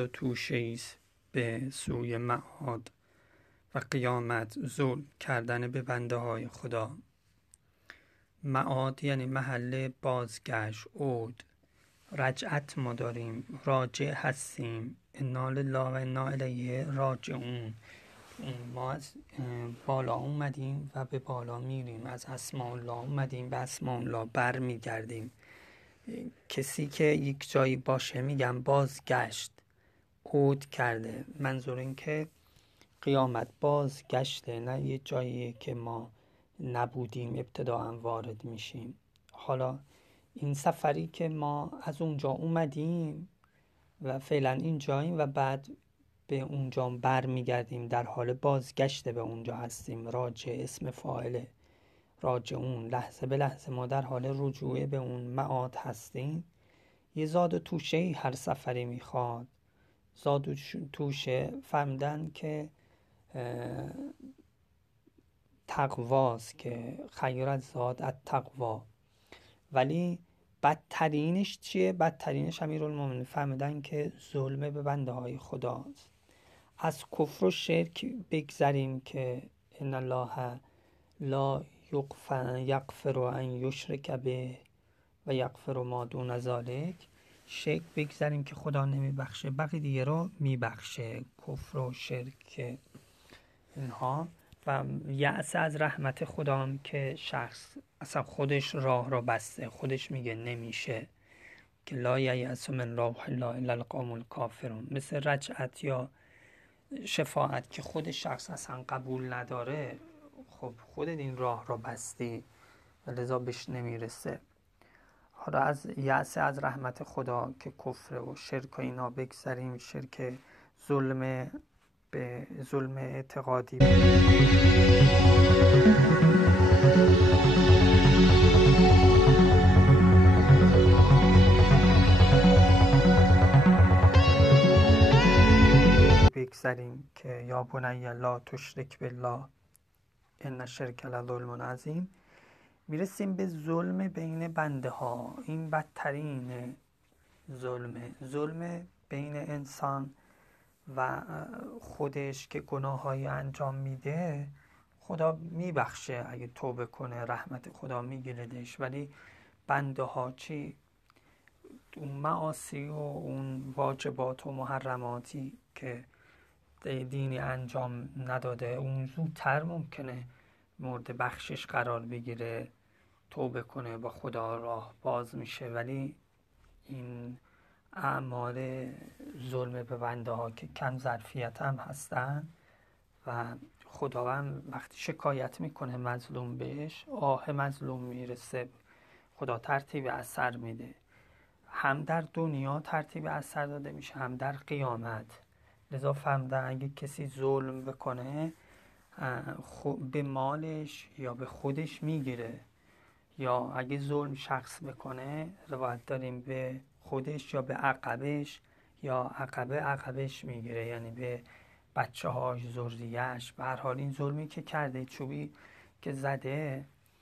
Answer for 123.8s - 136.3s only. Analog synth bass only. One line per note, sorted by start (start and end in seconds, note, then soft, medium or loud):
123.90 123.97 F#2 medium
124.02 124.09 F#2 medium
124.15 124.21 F#2 medium
124.27 124.31 F#2 loud
124.39 124.46 C#3 loud
124.51 124.58 F#2 medium
124.63 124.70 F#2 medium
124.76 124.82 F#2 medium
124.88 124.92 F#2 medium
125.00 125.07 C#3 loud
125.12 125.19 F#2 medium
125.24 125.31 F#2 medium
125.37 125.43 F#2 medium
125.49 125.53 F#2 medium
125.61 125.71 F#2 loud
125.73 125.80 C#3 loud
125.85 125.92 A3 loud
125.98 126.04 C#3 medium
126.10 126.14 E3 medium
126.22 126.32 E3 loud
126.34 126.44 F#3 medium
126.46 126.53 F#2 loud
126.59 126.66 F#2 medium
126.71 126.75 F#2 medium
126.83 126.90 C#3 medium
126.95 127.05 F#3 medium
127.07 127.14 F#2 loud
127.20 127.26 F#2 medium
127.32 127.36 F#2 loud
127.44 127.51 C#3 medium
127.56 127.66 F#3 medium
127.68 127.75 F#2 loud
127.80 127.87 F#2 medium
127.93 127.97 F#2 loud
128.05 128.12 C#3 loud
128.17 128.27 F#3 medium
128.29 128.36 F#2 loud
128.41 128.48 F#2 medium
128.54 128.58 F#2 loud
128.66 128.73 C#3 loud
128.78 128.88 F#3 medium
128.90 128.97 F#2 loud
129.02 129.09 F#2 medium
129.14 129.19 F#2 loud
129.27 129.34 C#3 loud
129.39 129.49 F#3 medium
129.51 129.58 F#2 loud
129.64 129.70 F#2 medium
129.76 129.80 F#2 loud
129.88 129.95 C#3 loud
130.00 130.10 F#3 medium
130.12 130.19 F#2 loud
130.24 130.31 F#2 medium
130.37 130.41 F#2 loud
130.49 130.56 C#3 loud
130.61 130.71 F#3 medium
130.73 130.80 F#2 loud
130.85 130.92 F#2 medium
130.98 131.02 F#2 loud
131.10 131.17 C#3 medium
131.22 131.32 F#3 medium
131.34 131.41 F#2 medium
131.46 131.53 F#2 medium
131.58 131.63 F#2 loud
131.71 131.78 C#3 loud
131.83 131.93 F#3 medium
131.95 132.02 F#2 loud
132.07 132.14 F#2 medium
132.20 132.24 F#2 loud
132.32 132.39 C#3 loud
132.44 132.54 F#3 medium
132.56 132.63 F#2 loud
132.68 132.75 F#2 medium
132.80 132.85 F#2 loud
132.93 133.00 C#3 loud
133.05 133.15 F#3 medium
133.17 133.24 F#2 loud
133.29 133.36 F#2 medium
133.41 133.46 F#2 loud
133.53 133.60 C#3 loud
133.66 133.76 F#3 medium
133.78 133.85 F#2 medium
133.90 133.97 F#2 medium
134.02 134.07 F#2 loud
134.15 134.22 F#2 loud
134.27 134.34 F#2 medium
134.39 134.43 F#2 loud
134.51 134.58 C#3 loud
134.63 134.74 F#3 medium
134.76 134.83 F#2 loud
134.88 134.95 F#2 medium
135.00 135.04 F#2 medium
135.12 135.19 C#3 loud
135.24 135.35 F#3 medium
135.37 135.43 F#2 loud
135.49 135.56 F#2 medium
135.61 135.65 F#2 loud
135.73 135.80 C#3 medium
135.85 135.96 F#3 medium
135.97 136.04 F#2 loud
136.10 136.17 F#2 medium
136.22 136.26 F#2 loud